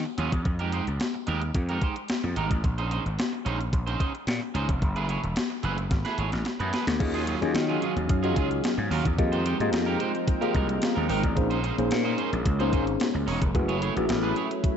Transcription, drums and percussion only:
0.18 closed hi-hat
0.32 kick, closed hi-hat
0.45 kick, closed hi-hat
0.59 closed hi-hat
0.72 closed hi-hat
0.87 closed hi-hat
1.00 snare, closed hi-hat
1.27 closed hi-hat
1.42 closed hi-hat
1.54 kick, closed hi-hat
1.69 closed hi-hat
1.82 kick, closed hi-hat
1.96 closed hi-hat
2.08 snare, closed hi-hat
2.36 closed hi-hat
2.51 kick, closed hi-hat
2.64 kick, closed hi-hat
2.78 closed hi-hat
2.91 closed hi-hat
3.06 closed hi-hat
3.19 snare, closed hi-hat
3.46 closed hi-hat
3.61 closed hi-hat
3.73 kick, closed hi-hat
3.87 closed hi-hat
4.00 kick, closed hi-hat
4.15 closed hi-hat
4.27 snare, closed hi-hat
4.55 closed hi-hat
4.69 kick, closed hi-hat
4.82 kick, closed hi-hat
4.96 closed hi-hat
5.09 closed hi-hat
5.24 closed hi-hat
5.36 snare, closed hi-hat
5.63 closed hi-hat
5.78 closed hi-hat
5.91 kick, snare, closed hi-hat
6.05 snare, closed hi-hat
6.18 closed hi-hat
6.32 snare, closed hi-hat
6.45 snare, closed hi-hat
6.60 closed hi-hat
6.73 snare, closed hi-hat
6.87 snare, closed hi-hat
7.00 kick, closed hi-hat, crash
7.14 closed hi-hat
7.27 closed hi-hat
7.42 closed hi-hat
7.55 snare, closed hi-hat
7.82 closed hi-hat
7.97 closed hi-hat
8.09 kick, closed hi-hat
8.24 closed hi-hat
8.36 kick, closed hi-hat
8.51 closed hi-hat
8.64 snare, closed hi-hat
8.91 open hi-hat
9.05 kick, closed hi-hat
9.18 kick, closed hi-hat
9.33 closed hi-hat
9.46 closed hi-hat
9.60 closed hi-hat
9.73 snare, closed hi-hat
10.00 closed hi-hat
10.15 closed hi-hat
10.28 kick, closed hi-hat
10.42 closed hi-hat
10.55 kick, closed hi-hat
10.69 closed hi-hat
10.82 snare, closed hi-hat
11.09 open hi-hat
11.24 kick, closed hi-hat
11.37 kick, closed hi-hat
11.51 closed hi-hat
11.64 closed hi-hat
11.78 closed hi-hat
11.91 snare, closed hi-hat
12.18 closed hi-hat
12.33 closed hi-hat
12.46 kick, closed hi-hat
12.60 closed hi-hat
12.73 kick, closed hi-hat
12.87 closed hi-hat
13.00 snare, closed hi-hat
13.28 open hi-hat
13.42 kick, closed hi-hat
13.55 kick, closed hi-hat
13.69 closed hi-hat
13.82 closed hi-hat
13.97 closed hi-hat
14.09 snare, closed hi-hat
14.36 closed hi-hat
14.51 closed hi-hat
14.64 kick, closed hi-hat

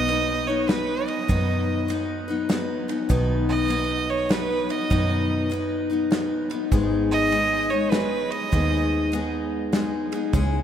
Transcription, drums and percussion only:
0.09 ride
0.69 snare, ride
1.08 ride
1.29 kick, ride
1.90 ride
2.50 snare, ride
2.89 ride
3.10 kick, ride
3.70 ride
4.30 snare, ride
4.70 ride
4.91 kick, ride
5.52 ride
6.12 snare, ride
6.51 ride
6.72 kick, ride
7.32 ride
7.92 snare, ride
8.32 ride
8.53 kick, ride
9.13 ride
9.73 snare, ride
10.12 ride
10.33 kick, ride

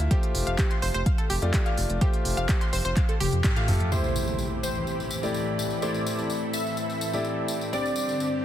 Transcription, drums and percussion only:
0.11 kick, closed hi-hat
0.23 closed hi-hat
0.35 open hi-hat
0.47 closed hi-hat
0.58 kick, clap, closed hi-hat
0.71 closed hi-hat
0.82 open hi-hat
0.94 closed hi-hat
1.06 kick, closed hi-hat
1.18 closed hi-hat
1.30 open hi-hat
1.42 closed hi-hat
1.54 kick, clap, closed hi-hat
1.66 closed hi-hat
1.78 open hi-hat
1.90 closed hi-hat
2.01 kick, closed hi-hat
2.13 closed hi-hat
2.25 open hi-hat
2.37 closed hi-hat
2.49 kick, clap, closed hi-hat
2.61 closed hi-hat
2.73 open hi-hat
2.85 closed hi-hat
2.97 kick, clap, closed hi-hat
3.09 closed hi-hat
3.20 open hi-hat, high tom
3.33 closed hi-hat
3.44 kick, clap, closed hi-hat, mid tom
3.56 closed hi-hat, mid tom
3.68 mid tom, open hi-hat
3.80 closed hi-hat, mid tom
3.92 tambourine
4.04 tambourine
4.16 tambourine
4.27 tambourine
4.39 tambourine
4.63 tambourine
4.75 tambourine
4.87 tambourine
5.00 tambourine
5.11 tambourine
5.23 tambourine
5.34 tambourine
5.59 tambourine
5.70 tambourine
5.82 tambourine
5.94 tambourine
6.06 tambourine
6.18 tambourine
6.30 tambourine
6.53 tambourine
6.66 tambourine
6.77 tambourine
6.90 tambourine
7.01 tambourine
7.13 tambourine
7.25 tambourine
7.48 tambourine
7.61 tambourine
7.73 tambourine
7.86 tambourine
7.96 tambourine
8.09 tambourine
8.20 tambourine

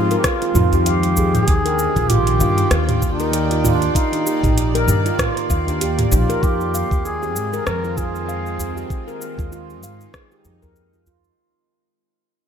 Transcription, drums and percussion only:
0.11 closed hi-hat, shaker
0.24 kick, cross-stick, closed hi-hat, shaker
0.42 closed hi-hat, shaker
0.55 mid tom, shaker
0.72 closed hi-hat, udu, shaker
0.86 closed hi-hat, shaker
1.03 closed hi-hat, shaker
1.17 udu, shaker
1.35 closed hi-hat, mid tom, shaker
1.48 kick, closed hi-hat, shaker
1.66 closed hi-hat, shaker
1.79 shaker
1.96 kick, closed hi-hat, udu, shaker
2.10 closed hi-hat, mid tom, shaker
2.27 closed hi-hat, shaker
2.40 shaker
2.58 closed hi-hat, shaker
2.71 cross-stick, closed hi-hat, shaker
2.89 closed hi-hat, mid tom, shaker
3.02 kick, shaker
3.20 closed hi-hat, shaker
3.33 closed hi-hat, shaker
3.51 closed hi-hat, shaker
3.64 mid tom, udu, shaker
3.82 closed hi-hat, shaker
3.95 kick, closed hi-hat, shaker
4.13 closed hi-hat, shaker
4.27 shaker
4.44 kick, closed hi-hat, mid tom, udu, shaker
4.58 closed hi-hat, shaker
4.75 closed hi-hat, shaker
4.88 shaker
5.06 closed hi-hat, shaker
5.19 kick, cross-stick, closed hi-hat, mid tom, shaker
5.37 closed hi-hat, shaker
5.50 kick, shaker
5.67 closed hi-hat, udu, shaker
5.81 closed hi-hat, shaker
5.99 closed hi-hat, mid tom, shaker
6.12 udu, shaker
6.30 closed hi-hat, shaker
6.43 kick, shaker
6.61 shaker
6.74 shaker
6.91 kick, udu, shaker
7.05 shaker
7.23 shaker
7.36 shaker
7.53 shaker
7.67 cross-stick, shaker
7.84 shaker
7.98 kick, shaker
8.15 shaker
8.29 shaker
8.46 shaker
8.59 udu, shaker
8.77 shaker
8.90 kick, shaker
9.08 shaker
9.21 shaker
9.38 kick, udu, shaker
9.52 shaker
9.70 shaker
9.83 shaker
10.01 shaker
10.14 kick, cross-stick, shaker
10.31 shaker
10.45 shaker
10.62 udu, shaker
10.76 shaker
10.93 shaker
11.06 udu, shaker
11.24 shaker

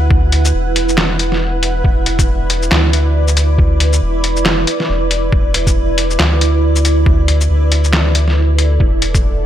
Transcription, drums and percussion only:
0.11 kick
0.32 closed hi-hat
0.45 shaker
0.76 closed hi-hat
0.89 shaker
0.98 snare, clap
1.19 closed hi-hat
1.32 snare
1.63 closed hi-hat
1.84 kick
2.06 closed hi-hat
2.19 kick, shaker
2.50 closed hi-hat
2.62 shaker
2.72 snare, clap
2.93 closed hi-hat
3.28 shaker
3.37 closed hi-hat, shaker
3.58 kick
3.80 closed hi-hat
3.93 shaker
4.24 closed hi-hat
4.36 shaker
4.46 snare, clap
4.67 closed hi-hat
4.80 snare
5.11 closed hi-hat
5.32 kick
5.54 closed hi-hat
5.67 kick, shaker
5.98 closed hi-hat
6.10 shaker
6.20 snare, clap
6.41 closed hi-hat
6.76 shaker
6.85 closed hi-hat, shaker
7.06 kick
7.28 closed hi-hat
7.41 shaker
7.72 closed hi-hat
7.84 shaker
7.93 snare, clap
8.15 closed hi-hat
8.28 snare
8.59 closed hi-hat
8.80 kick
9.02 closed hi-hat
9.15 kick, shaker

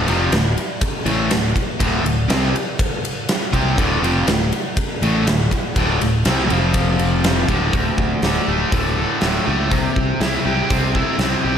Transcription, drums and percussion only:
0.08 snare, ride
0.32 snare, ride
0.58 ride
0.81 kick, ride
1.06 ride
1.31 snare, ride
1.56 kick, ride
1.80 kick, ride
2.06 ride
2.30 snare, ride
2.56 ride
2.79 kick, ride
3.05 ride
3.29 snare, ride
3.53 kick, ride
3.78 kick, ride
4.04 ride
4.28 snare, ride
4.52 ride
4.77 kick, ride
5.03 ride
5.27 snare, ride
5.51 kick, ride
5.76 kick, ride
6.01 snare, ride
6.25 snare, ride
6.50 ride
6.74 kick, ride
6.99 ride
7.24 snare, ride
7.49 kick, ride
7.73 kick, open hi-hat
7.98 kick
8.23 snare, open hi-hat
8.72 kick, open hi-hat
9.21 snare, open hi-hat
9.71 kick, open hi-hat
9.96 kick
10.21 snare, open hi-hat
10.70 kick, open hi-hat
10.95 kick
11.19 snare, open hi-hat

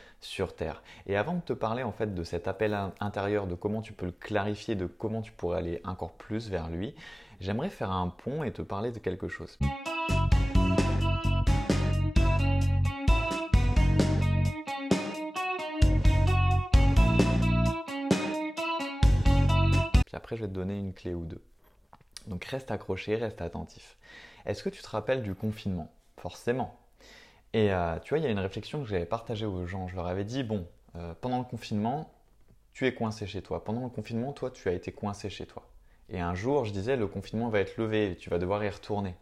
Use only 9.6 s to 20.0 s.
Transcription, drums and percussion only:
9.63 closed hi-hat
9.86 closed hi-hat
10.09 snare, closed hi-hat
10.32 kick, closed hi-hat
10.55 kick, closed hi-hat
10.78 snare, closed hi-hat
11.01 closed hi-hat
11.24 closed hi-hat
11.47 kick, snare, closed hi-hat
11.70 snare, closed hi-hat
11.93 closed hi-hat
12.16 kick, closed hi-hat
12.39 closed hi-hat
12.61 closed hi-hat
12.85 closed hi-hat
13.08 kick, closed hi-hat
13.31 snare, closed hi-hat
13.54 kick, closed hi-hat
13.76 kick, closed hi-hat
13.99 snare, closed hi-hat
14.22 closed hi-hat
14.45 closed hi-hat
14.68 closed hi-hat
14.91 snare, closed hi-hat
15.14 closed hi-hat
15.36 closed hi-hat
15.59 closed hi-hat
15.82 kick, closed hi-hat
16.05 kick, closed hi-hat
16.27 closed hi-hat
16.51 closed hi-hat
16.74 kick, closed hi-hat
16.96 kick, closed hi-hat
17.19 snare, closed hi-hat
17.42 closed hi-hat
17.65 closed hi-hat
17.88 closed hi-hat
18.11 snare, closed hi-hat
18.34 closed hi-hat
18.57 closed hi-hat
18.80 closed hi-hat
19.03 kick, closed hi-hat
19.26 kick, closed hi-hat
19.49 closed hi-hat
19.72 snare, closed hi-hat
19.94 kick, closed hi-hat

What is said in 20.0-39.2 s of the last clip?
Puis après, je vais te donner une clé ou deux. Donc reste accroché, reste attentif. Est-ce que tu te rappelles du confinement? Forcément. Et euh, tu vois, il y a une réflexion que j'avais partagée aux gens. Je leur avais dit, bon, euh, pendant le confinement, tu es coincé chez toi. Pendant le confinement, toi, tu as été coincé chez toi. Et un jour, je disais, le confinement va être levé, tu vas devoir y retourner,